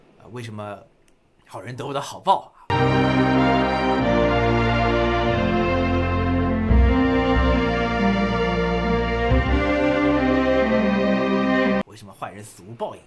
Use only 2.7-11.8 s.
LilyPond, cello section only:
\new Staff \with { instrumentName = "Cello section" } { \time 3/4 \key bes \major \tempo 4 = 138 c2. | bes,2. | f,2~ f,8 a8 | bes8 c'4. bes4 |
g8 f4. bes8 bes8 | c'8 d'4. c'4 | a8 g4. c'8 g8 | }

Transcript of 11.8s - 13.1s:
为什么坏人死无报应？